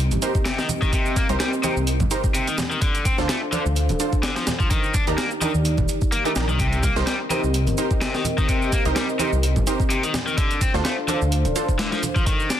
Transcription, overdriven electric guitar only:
0.46 C3
0.58 D#3
0.82 D#3
0.93 C3
1.16 A#3
1.40 G3
1.64 C3
2.34 C3
2.47 D#3
2.71 D#3
2.82 D3
3.05 C4
3.29 A3
3.52 D3
4.23 D3
4.36 F3
4.60 F3
4.71 D#3
4.94 D4
5.18 A#3
5.42 D#3
6.12 A#3
6.25 A3
6.49 D#3
6.60 C3
6.83 A#3
7.07 G3
7.31 C3
8.02 C3
8.14 D#3
8.38 D#3
8.49 C3
8.72 A#3
8.96 G3
9.20 C3
9.90 C3
10.03 D#3
10.27 D#3
10.38 D3
10.61 C4
10.85 A3
11.08 D3
11.79 D3
11.92 F3
12.16 F3
12.27 D#3
12.50 D4

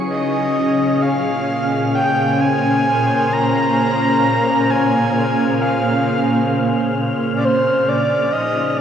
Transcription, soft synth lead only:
0.09 D#5
1.02 F5
1.95 G5
2.40 G#5
3.33 A#5
4.70 G#5
5.62 F5
7.36 D5
7.45 C5
7.89 D5
8.32 D#5
8.70 D#5
8.78 D5

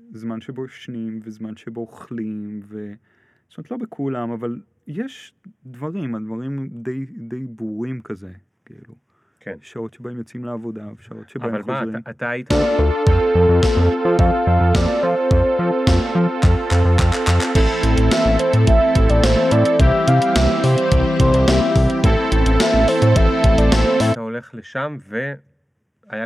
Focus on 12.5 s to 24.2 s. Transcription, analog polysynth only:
Already playing: D4 F4 A4
13.07 C4 F4 A4
17.55 C4 E4 A4
19.80 C4 E4 G4
22.04 C4 E4 A4

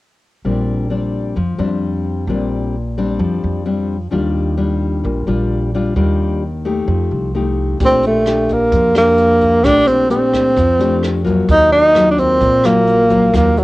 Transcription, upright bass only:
0.45 A#1
1.37 F2
1.59 F2
2.27 A#1
3.19 F2
3.44 F2
4.12 D#2
5.05 A#1
5.28 A#1
5.96 D#2
6.88 F2
7.11 C2
7.80 A#1
8.72 F2
9.64 A#1
10.57 F2
11.48 D#2
12.41 A#1
13.34 D#2

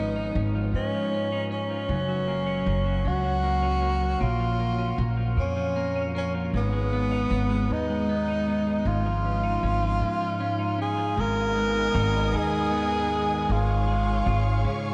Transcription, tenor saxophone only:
Already playing: D#4
0.75 C#4
1.53 C#4
3.08 F#4
4.23 F4
5.40 C#4
6.17 C#4
6.57 B3
7.72 D#4
8.88 F4
10.82 G#4
11.20 A#4
12.36 G#4
13.52 F4

